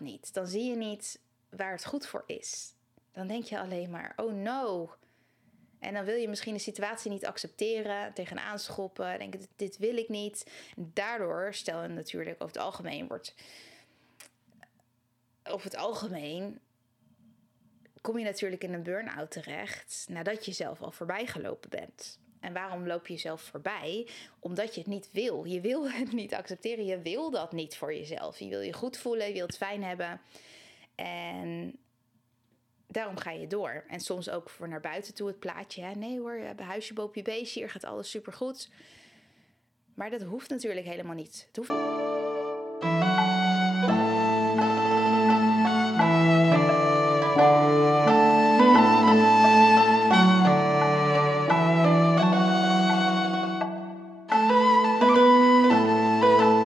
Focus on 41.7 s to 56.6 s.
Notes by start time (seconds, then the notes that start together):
Already playing: D3 A3 D4 E4 D5
41.73 A4
42.82 E3 E4 E5
43.00 F#3 F#4 F#5
43.18 high woodblock
43.82 B4
43.87 A2 A3 A4 A5, low woodblock
44.58 A3 A4 A5, high woodblock
44.70 A4
44.77 A4
44.85 A4
44.91 A4
44.97 A4
45.06 A4
45.13 A4
45.28 A4, high woodblock
45.65 F#4 F#5
45.92 F#5
45.99 E3 E4 E5, high woodblock
46.44 E5
46.50 D3 D4
46.55 D5
46.69 low woodblock
47.22 E4
47.36 D3 D4, high woodblock
47.40 D5
48.05 A3 A4, high woodblock
48.10 A5
48.58 B3 B4 B5
48.74 A2 A3 A4, high woodblock
48.78 A5
49.05 A3 A4 B5
49.12 A5
49.44 low woodblock
49.77 A4
50.11 F#3 F#4 F#5, high woodblock
50.45 D3 D4 D5
50.82 high woodblock
51.15 D4
51.48 E3 E4 E5, high woodblock
51.84 D4 D5
52.17 F#3 F#4 F#5, low woodblock
52.23 A5
52.33 F#3 F#4 F#5
52.40 F#4
52.48 F#4
52.55 F#4
52.63 F#4
52.70 F#4
52.79 F#4
52.87 F#4, high woodblock
52.93 F#4
53.01 F#4
53.08 F#4
53.17 F#4
53.25 F#4
53.33 F#4
53.43 F#4
53.61 high woodblock, low woodblock
54.30 A3 A4 A5, high woodblock
54.49 B4 B5
54.84 A5
55.00 B3 B4 B5, low woodblock
55.08 D6
55.14 B3 B4 B5
55.64 B4
55.70 A2 A3 A4 A5, high woodblock
55.87 A5
56.21 B4 B5
56.39 A3 A4 A5, high woodblock